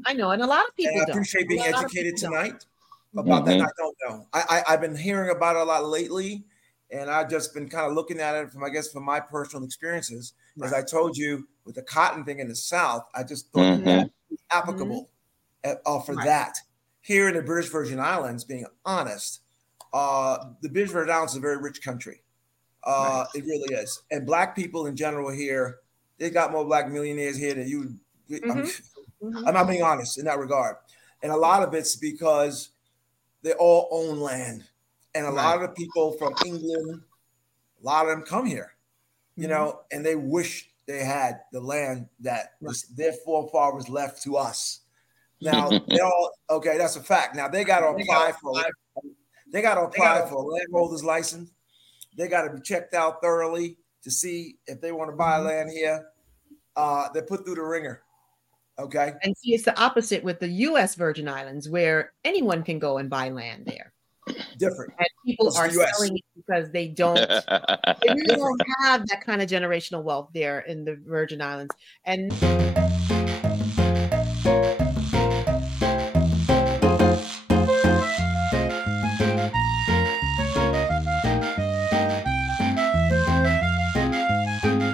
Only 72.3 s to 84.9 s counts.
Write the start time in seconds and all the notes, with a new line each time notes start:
72.42 F2 F4 G#4 C5, low conga, short guiro
72.59 low conga, short guiro
72.76 F2, cowbell, low conga, long guiro
73.09 F4 G#4 C5, high conga, short guiro
73.27 short guiro
73.43 G#2, cowbell, low conga, long guiro
73.60 high conga
73.77 F2 F4 G#4 C5, high conga, low conga, short guiro
73.95 short guiro
74.12 A#1, cowbell, long guiro
74.45 F4 A#4 C#5, high conga, short guiro
74.63 short guiro
74.79 C#2, cowbell, low conga, long guiro
74.96 high conga
75.13 A#1 F4 A#4 C5, high conga, low conga, short guiro
75.30 short guiro
75.47 C2, cowbell, low conga, long guiro
75.81 E4 G4 C5, high conga, short guiro
75.98 short guiro
76.15 E2, cowbell, low conga, long guiro
76.32 high conga
76.48 C2 E4 G4 C5, high conga, low conga, low timbale, short guiro
76.66 short guiro
76.82 F2 F4 G#4 C5, high conga, high timbale, long guiro
76.99 F2 F4 G#4 C5, high conga, high timbale, long guiro
77.50 F2 F4 G#4 C5, high conga, high timbale, long guiro
77.67 C5
77.84 F2 F4 G#4 C5, high conga, high timbale, long guiro
78.01 E5
78.18 F2 F5, long guiro
78.35 F5
78.52 C2 F4 G#4 C5 D#5, high conga, short guiro
78.69 F5, short guiro
78.86 G#2, long guiro
79.03 G#5, high conga
79.19 G#2 F4 G#4 C5 G5, high conga, short guiro
79.37 F5, short guiro
79.54 A#1 A#5, long guiro
79.87 F2 C#4 F4 A#4, high conga, short guiro
80.05 short guiro
80.22 C#2, long guiro
80.39 C#5, high conga
80.55 C#2 C#4 F4 A#4, high conga, short guiro
80.73 D#5, short guiro
80.89 D#2 F5, long guiro
81.06 F5
81.24 A#1 A#3 D#4 G4 D#5, high conga, short guiro
81.41 F5, short guiro
81.58 G2 D#5, long guiro
81.91 G2 A#3 D#4 G4, high conga, short guiro
82.09 short guiro
82.25 C2 G5, long guiro
82.48 G5
82.59 G2 C4 E4 G4, high conga, short guiro
82.77 E5, short guiro
82.94 E2, long guiro
83.10 C5, high conga
83.27 E2 C4 E4 G4, high conga, short guiro
83.44 E5, short guiro
83.61 F2 F5, long guiro
83.78 F5
83.95 C2 C4 F4 G#4 D#5, high conga, short guiro
84.12 F5, short guiro
84.29 G#2, long guiro
84.46 G#5
84.63 G#2 C4 F4 G#4 G5, high conga, short guiro
84.80 F5, short guiro